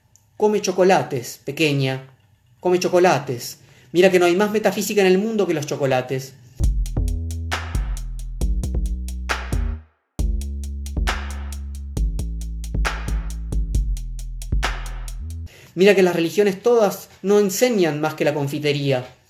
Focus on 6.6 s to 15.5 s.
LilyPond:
<<
  \new Staff \with { instrumentName = "808-style bass" } { \clef bass \time 4/4 \key e \major \tempo 4 = 135 e,,8. e,4.~ e,16 e,,4. | b,,8 b,,16 b,,4.~ b,,16 dis,8 r4 | cis,4.~ cis,16 cis,2~ cis,16 | a,,8 a,,4~ a,,16 a,,8. a,,4 a,,8 |
e,,4.~ e,,16 e,,4. e,8. | }
  \new DrumStaff \with { instrumentName = "Drums" } \drummode { \time 4/4 <hh bd>8 hh16 bd16 hh8 hh8 <hc hh>8 <hh bd>8 hh8 hh8 | <hh bd>8 hh16 bd16 hh8 hh8 <hc hh>8 <hh bd>8 r4 | <hh bd>8 hh8 hh8 hh16 bd16 <hc hh>8 hh8 hh8 hh8 | <hh bd>8 hh8 hh8 hh16 bd16 <hc hh>8 <hh bd>8 hh8 <hh bd>8 |
<hh bd>8 hh8 hh8 hh16 bd16 <hc hh>8 hh8 hh8 hh8 | }
>>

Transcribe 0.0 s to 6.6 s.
Come chocolates, pequeña. Come chocolates. Mira que no hay más metafísica en el mundo que los chocolates.